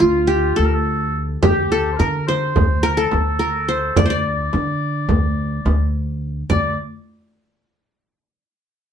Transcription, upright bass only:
0.02 0.53 D2 medium
0.58 1.34 D2 medium
1.44 1.94 D2 medium
2.00 2.50 D3 medium
2.57 3.07 D2 medium
3.13 3.88 D2 medium
3.97 4.47 D2 medium
4.53 5.04 D3 medium
5.09 5.59 D2 medium
5.65 6.41 D2 medium
6.50 6.76 D2 medium

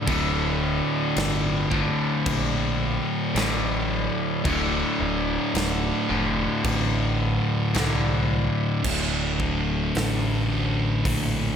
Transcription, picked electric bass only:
0.07 0.80 D1 loud
1.16 1.89 G1 medium
2.26 2.99 A#1 loud
3.34 4.07 A1 loud
4.46 4.82 D1 medium
5.00 5.36 D1 loud
5.54 5.91 D1 loud
6.09 6.46 F1 medium
6.64 7.37 A1 loud
7.75 8.48 C2 loud
8.84 9.91 D1 medium
9.96 11.02 A1 medium
11.06 11.55 A#1 medium

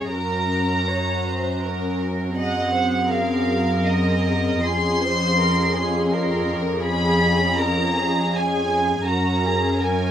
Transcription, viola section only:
0.00 0.10 C#4 soft
0.00 0.11 G#4 soft
0.12 2.33 C#4 soft
0.12 2.37 F#4 soft
2.36 3.86 C4 soft
2.36 3.83 G#4 soft
3.87 4.64 C4 soft
3.87 4.64 G#4 soft
4.67 6.84 C#4 soft
4.67 6.81 G#4 soft
6.85 8.30 C#4 soft
6.85 8.30 G#4 soft
8.33 9.05 C#4 soft
8.33 9.06 G#4 soft
9.06 10.11 C#4 soft
9.06 10.11 A#4 soft

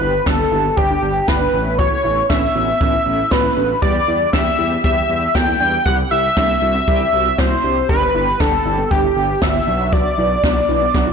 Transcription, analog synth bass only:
0.01 0.19 G1 loud
0.27 0.44 G1 medium
0.52 0.70 G1 loud
0.77 0.95 G1 loud
1.03 1.21 G1 medium
1.28 1.46 G1 loud
1.54 1.89 A1 loud
2.05 2.22 A1 loud
2.30 2.48 A1 loud
2.55 2.73 A1 loud
2.81 2.99 A1 loud
3.06 3.24 A1 medium
3.31 3.49 A1 loud
3.57 3.75 A1 loud
3.82 4.00 E2 medium
4.08 4.26 E2 loud
4.33 4.51 E2 loud
4.59 4.77 E2 medium
4.84 5.02 E2 loud
5.09 5.27 E2 loud
5.35 5.53 E2 loud
5.60 5.78 E2 loud
5.86 6.04 C2 loud
6.11 6.29 C2 loud
6.37 6.55 C2 loud
6.62 6.80 C2 loud
6.88 7.05 C2 loud
7.13 7.31 C2 loud
7.38 7.56 C2 medium
7.64 7.82 C2 loud
7.89 8.07 G1 medium
8.15 8.32 G1 loud
8.40 8.58 G1 loud
8.65 8.83 G1 loud
8.91 9.09 G1 loud
9.16 9.34 G1 loud
9.42 9.60 G1 loud
9.67 10.03 B1 loud
10.18 10.36 B1 loud
10.44 10.61 B1 loud
10.69 10.87 B1 loud
10.94 11.12 B1 loud

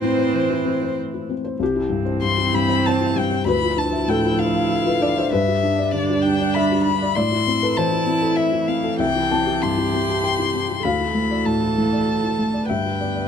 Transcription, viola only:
0.00 1.29 E3 medium
1.62 3.44 C4 medium
3.48 5.28 E4 medium
5.31 7.12 D4 medium
7.17 8.95 E4 medium
8.99 10.79 G4 medium
10.83 12.65 A4 medium
12.69 13.28 B4 medium

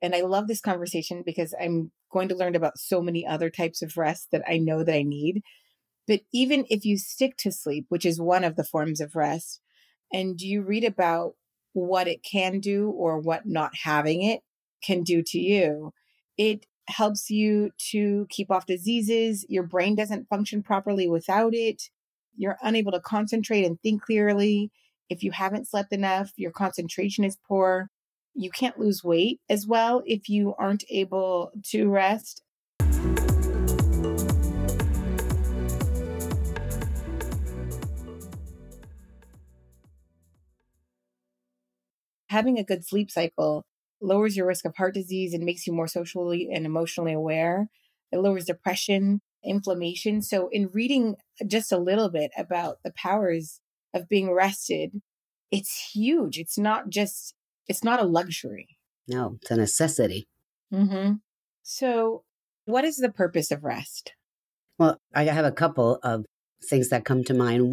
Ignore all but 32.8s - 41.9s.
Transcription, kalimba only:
33.03 33.11 E4 medium
33.17 33.27 F#4 loud
33.42 33.52 F#4 medium
33.54 33.67 B3 medium
33.68 33.78 A4 medium
33.93 34.03 F#4 medium
34.04 34.17 A4 loud
34.18 34.28 F#3 medium
34.68 34.79 B4 medium
34.80 34.92 A3 loud
34.94 35.04 F#3 medium
35.19 35.30 B4 medium
35.30 35.43 F#4 medium
36.70 36.80 A3 medium
37.07 37.14 E4 medium
37.20 37.31 F#4 loud
37.46 37.56 F#4 medium
37.57 37.70 B3 medium
37.71 37.82 A4 medium
37.96 38.06 F#4 medium
38.07 38.20 A4 medium
38.21 38.32 F#3 medium
38.72 38.83 B4 medium
38.83 38.96 A3 medium
38.97 39.07 F#3 medium
39.22 39.33 B4 medium
39.33 39.46 F#4 medium
40.34 40.47 F#4 medium
40.48 40.54 B3 medium
40.59 40.72 B3 medium
40.73 40.84 B3 medium

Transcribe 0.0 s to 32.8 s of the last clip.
And I love this conversation because I'm going to learn about so many other types of rest that I know that I need. But even if you stick to sleep, which is one of the forms of rest, and do you read about what it can do or what not having it can do to you. It helps you to keep off diseases. Your brain doesn't function properly without it. You're unable to concentrate and think clearly. If you haven't slept enough, your concentration is poor. you can't lose weight as well if you aren't able to rest.